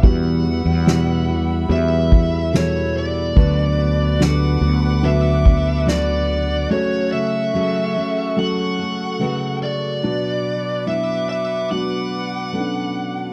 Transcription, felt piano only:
<<
  \new Staff \with { instrumentName = "Felt piano" } { \time 4/4 \key b \minor \tempo 4 = 72 <g b e' fis' g'>4 <g b e' fis' g'>4 <g b e' fis' g'>4 <g b e' fis' a'>4 | <fis b d' fis' b'>4 <fis b d' fis' g' a'>4 <fis b d' fis' b'>4 <fis b d' fis' d''>4 | <fis a cis' fis' a'>4 <fis a cis' fis' a'>4 <fis a cis' fis' a'>4 <cis fis a fis' b'>4 | <fis b d' fis'>4 <fis b d' e'>4 <fis b d' fis'>4 <fis b cis' d' a'>4 | }
  \new Staff \with { instrumentName = "Felt piano" } { \clef bass \time 4/4 \key b \minor e4. r2 r8 | d4. r2 r8 | cis4. r2 r8 | b,4. r2 r8 | }
>>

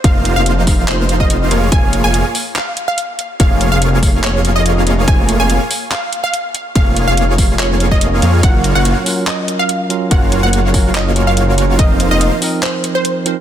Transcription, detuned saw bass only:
\new Staff \with { instrumentName = "Detuned saw bass" } { \clef bass \time 4/4 \key bes \minor \tempo 4 = 143 f,,8. f,,2~ f,,8. f,,8 | f,,8. f,,8 r2 r8. | f,,8. f,,2.~ f,,16 | f,,8. f,,8 r2 r8. |
f,,8. f,,2~ f,,8. f,8 | ges,,8. ges,,8 r2 r8. | ges,,8. ges,,2.~ ges,,16 | f,,8. f,,8 r2 r8. | }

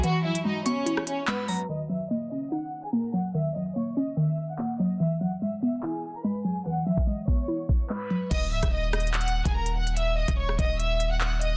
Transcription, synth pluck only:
\new Staff \with { instrumentName = "Synth pluck" } { \clef bass \time 4/4 \key ees \phrygian \tempo 4 = 145 <e fis gis e'>8 fis8 gis8 b8 e'4 gis8 fis8 | ees8 ges8 bes8 des'8 ees'4 bes8 ges8 | ees8 ges8 bes8 des'8 ees4 bes8 ges8 | e8 fis8 gis8 b8 e'4 gis8 fis8 |
e8 fis8 gis8 b8 e'4 gis8 fis8 | r1 | r1 | }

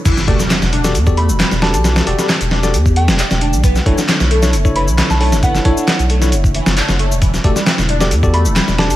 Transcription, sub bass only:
\new Staff \with { instrumentName = "Sub bass" } { \clef bass \time 4/4 \key e \dorian \tempo 4 = 134 r8 e,,16 r8 e,,8. e,8. e,,16 r16 e,,8 b,,16~ | b,,16 r16 e,,16 r8 e,,8. e,8. e,,16 r16 e,,8 b,,16~ | b,,16 r16 b,,16 r8 b,,8. fis,,8. b,,16 r16 b,,8 fis,,16~ | fis,,16 r16 b,,16 r8 b,,8. fis,,8 r16 fis,,16 r16 fis,,8 e,,16~ |
e,,16 r16 e,,16 r8 e,,8. e,8. e,,16 r16 e,,8 b,,16 | }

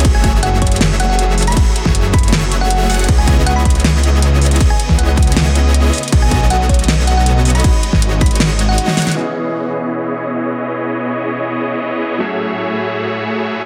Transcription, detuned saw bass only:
\new Staff \with { instrumentName = "Detuned saw bass" } { \clef bass \time 4/4 \key cis \minor \tempo 4 = 158 fis,,8. fis,,2.~ fis,,16 | fis,,16 r8 fis,,2~ fis,,8. fis,,8 | cis,8. cis,2.~ cis,16 | cis,16 r8 cis,2~ cis,8. r8 |
b,,8. b,,2.~ b,,16 | gis,,16 r8 gis,,2~ gis,,16 r4 | r1 | r1 |
r1 | }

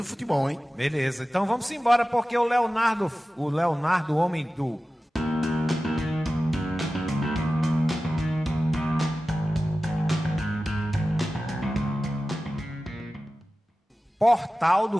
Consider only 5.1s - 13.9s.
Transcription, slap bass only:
\new Staff \with { instrumentName = "Slap bass" } { \clef bass \time 4/4 \key ees \dorian \tempo 4 = 109 ees,8 ees,8 r16 ees,16 ees8 ees,8 ges,8 r16 ges,16 des,16 d,16 | ees,8 ees,8 r16 ees,16 ees8 ees,8 ees,8 r8 aes,,8~ | aes,,8 aes,,8 r16 aes,,16 aes,8 aes,8 aes,,8 r16 bes,,16 ces,16 c,16 | des,8 des,8 r16 des,16 des8 bes,8 des,8 r8 c,8 | }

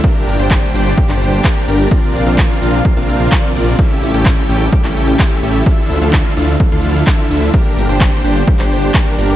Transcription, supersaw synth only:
\new Staff \with { instrumentName = "Supersaw synth" } { \time 4/4 \key g \dorian \tempo 4 = 128 <g' bes'>8. <d' g' c''>8. <d' g' c''>8 r16 <d' g' c''>8. <d' g' bes'>8 <d' g' bes'>8 | <c' d' f' bes' d''>8. <c' d' f' bes' f''>8. <c' d' f' bes' f''>8 r16 <c' d' f' bes' f''>8. <c' d' f' bes'>8 <c' d' f' bes' d''>8 | <cis' e' g' a' e''>8. <cis' e' g' a' g''>8. <cis' e' g' a' g''>8 r16 <cis' e' g' a' g''>8. <e' g' a' e''>8 <cis' e' g' a' e''>8 | d'8. <d' e' f' a' f''>8. <d' e' f' a' f''>8 r16 <d' e' f' a' f''>8. r8 <d' e' f' a' e''>8 |
<d' g'>8. <d' g' c''>8. <d' g' c''>8 r16 <d' g' c''>8. <d' bes'>8 <d' g' bes'>8 | }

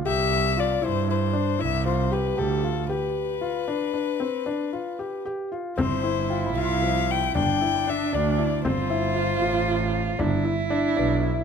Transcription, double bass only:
\new Staff \with { instrumentName = "Double bass" } { \clef bass \time 11/8 \key g \mixolydian \tempo 4 = 116 c,4. g,4. c,4. d,4 | r1 r4. | g,,4. c,4. g,,8 r4 d,4 | g,,4. a,,4. g,,8 r4 b,,4 | }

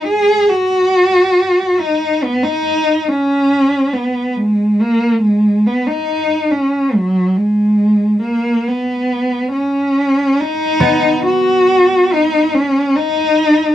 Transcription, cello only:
\new Staff \with { instrumentName = "Cello" } { \time 4/4 \key b \major \tempo 4 = 70 gis'8 fis'4. dis'8 b16 dis'8. cis'8~ | cis'8 b8 gis8 ais8 gis8 b16 dis'8. cis'8 | fis8 gis4 ais8 b4 cis'4 | dis'4 fis'4 dis'8 cis'8 dis'4 | }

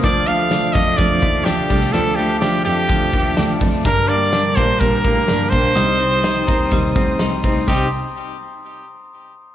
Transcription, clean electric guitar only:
\new Staff \with { instrumentName = "Clean electric guitar" } { \time 4/4 \key c \dorian \tempo 4 = 126 <f d'>8 a8 d'8 a8 f8 a8 d'8 g16 a16 | <f d'>8 a8 d'8 a8 f8 a8 d'8 a8 | <g d'>8 bes8 d'8 bes8 g8 bes8 d'8 bes8 | <g ees'>8 c'8 ees'8 c'8 g8 c'8 ees'8 c'8 |
<g c' ees'>8 r2. r8 | }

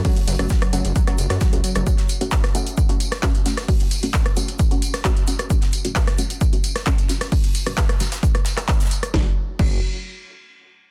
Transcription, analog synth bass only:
\new Staff \with { instrumentName = "Analog synth bass" } { \clef bass \time 4/4 \key fis \minor \tempo 4 = 132 r8 fis,,16 fis,,16 r8 fis,,16 fis,,16 r8 fis,,16 fis,16 r16 cis,16 r16 fis,,16 | r1 | r1 | r1 |
r1 | fis,,16 r8. fis,,8 r2 r8 | }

